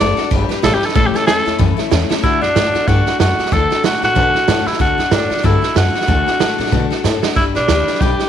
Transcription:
Already playing: D5
0.00 F#1 A3 D4 F#4 A4
0.17 D4 F#4 A4, muted upright bass stroke, snare
0.31 G1 G3 D4 G4 B4, kick, snare
0.49 D4 G4 B4, muted upright bass stroke, snare
0.62 G#1 G3 D4 G4 A4 B4, snare, hi-hat pedal
0.74 G4
0.81 D4 G4 B4, muted upright bass stroke, snare
0.86 A4, snare
0.95 A1 A2 E3 A3 C#4 E4 A4, kick, snare
1.07 G4
1.14 A3 C#4 E4 A4, muted upright bass stroke, snare
1.26 E2 A3 C#4 E4 A4, snare, hi-hat pedal
1.45 E2 A3 C#4 E4 A4, snare
1.58 F#2 A2 E3 A3 C#4 E4 A4, kick, snare
1.77 A3 C#4 E4 A4, muted upright bass stroke, snare
1.91 E2 A3 C#4 E4 A4, snare, hi-hat pedal
2.10 A3 C#4 E4 A4, muted upright bass stroke, snare
2.23 D2 D3 A3 D4 E4 F#4 A4, kick, snare
2.41 F#2 D4 F#4 A4, snare
2.55 A2 A3 D4 F#4 A4, snare, hi-hat pedal
2.74 D4 F#4 A4, muted upright bass stroke, snare
2.87 G2 D3 A3 D4 F#4 A4, kick, snare
3.06 D4 F#4 A4, muted upright bass stroke, snare
3.19 F#2 A3 D4 F#4 A4, snare, hi-hat pedal
3.38 D4 F#4 A4, muted upright bass stroke, snare
3.46 snare
3.52 D2 D3 A3 D4 F#4 A4, kick, snare
3.70 D4 F#4 A4, muted upright bass stroke, snare
3.83 A2 A3 D4 F#4 A4, snare, hi-hat pedal
4.02 A2 D4 F#4 A4, snare
4.15 B2 D3 A3 D4 F#4 A4, kick, snare
4.34 D4 F#4 A4, muted upright bass stroke, snare
4.48 A2 A3 D4 F#4 A4, snare, hi-hat pedal
4.66 D4 E4 F#4 A4, muted upright bass stroke, snare
4.73 snare
4.79 D2 D3 A3 D4 F#4 A4, kick, snare
4.98 F#2 D4 F#4 A4, snare
5.11 A2 A3 D4 F#4 A4, snare, hi-hat pedal
5.30 D4 F#4 A4, muted upright bass stroke, snare
5.37 snare
5.43 G2 D3 A3 D4 E4 F#4 A4, kick, snare
5.62 D4 F#4 A4, muted upright bass stroke, snare
5.75 F#2 A3 D4 F#4 A4, snare, hi-hat pedal
5.94 D4 F#4 A4, muted upright bass stroke, snare
6.01 snare
6.07 D2 D3 A3 D4 F#4 A4, kick, snare
6.26 D4 F#4 A4, muted upright bass stroke, snare
6.40 A2 A3 D4 F#4 A4, snare, hi-hat pedal
6.58 A2 D4 F#4 A4, snare
6.66 snare
6.72 B2 D3 A3 D4 F#4 A4, kick, snare
6.90 D4 F#4 A4, muted upright bass stroke, snare
7.04 A2 A3 D4 F#4 A4, snare, hi-hat pedal
7.22 D4 F#4 A4, muted upright bass stroke, snare
7.35 G1 G3 D4 E4 G4 B4, kick, snare
7.55 B1 D4 G4 B4, snare
7.68 D2 G3 D4 G4 B4, snare, hi-hat pedal
7.87 D4 G4 B4, muted upright bass stroke, snare
7.94 snare
8.01 B1 G3 D4 G4 B4, kick, snare
8.19 D4 G4 B4, muted upright bass stroke, snare

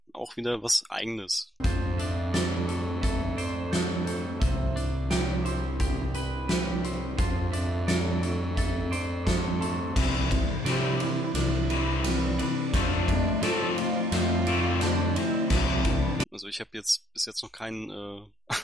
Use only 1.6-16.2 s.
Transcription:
Already playing: C4
1.64 F2 F3 C4 D4 A4 C5, kick, closed hi-hat
1.98 D4 E5, closed hi-hat
2.33 A4 D5, snare, closed hi-hat
2.68 A3, closed hi-hat
3.02 A4 E5, kick, closed hi-hat
3.37 C5 D5, closed hi-hat
3.71 A4 C5, snare, closed hi-hat
4.05 A3 C5, closed hi-hat
4.39 C2 C3 D4 E4 E5, kick, closed hi-hat
4.76 D4, closed hi-hat
5.10 G4 D5, snare, closed hi-hat
5.45 C4 C5, closed hi-hat
5.80 G4, kick, closed hi-hat
6.14 B4, closed hi-hat
6.48 G4 B4, snare, closed hi-hat
6.84 C4, closed hi-hat
7.17 F2 F3 C4 D4 A4 C5, kick, closed hi-hat
7.52 D4 E5, closed hi-hat
7.87 A4 D5, snare, closed hi-hat
8.23 A3, closed hi-hat
8.56 A4 E5, kick, closed hi-hat
8.91 C5 D5, closed hi-hat
9.25 A4 C5, kick, snare, closed hi-hat
9.61 A3 C5, closed hi-hat
9.95 C2 C3 E3 G3 C4 E4 D5 E5 B5, kick, snare, crash
10.31 C3 E3, kick, ride
10.65 C3 E3 G3 D4 G4 D5, snare, ride
11.00 C3 E3 E4 C5, ride
11.34 C2 C3 E3 D4 E4, snare, ride
11.70 C3 E3 G3 B4, ride
12.04 C3 E3 G3 C4 B4, snare, ride
12.39 C3 E3 D4, ride
12.72 F2 F3 A3 C4 D4 C5 A5, kick, snare, ride
13.08 F3 A3 E5, kick, ride
13.42 F3 A3 C4 A4 D5, snare, ride
13.77 F3 A3 F4, ride
14.11 F2 F3 A3 C4 F4 E5, snare, ride
14.46 F3 A3 C4 D5, ride
14.81 D3 F3 A3 D4 C5, snare, ride
15.15 F3 A3 C4 E4 C5, ride
15.50 C2 C3 E3 G3 D4 E4 E5 B5, kick, snare, crash
15.85 C3 E3, kick, ride
16.20 C3 E3 G3 D4 D5, snare, ride

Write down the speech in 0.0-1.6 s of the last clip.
auch wieder was eigenes.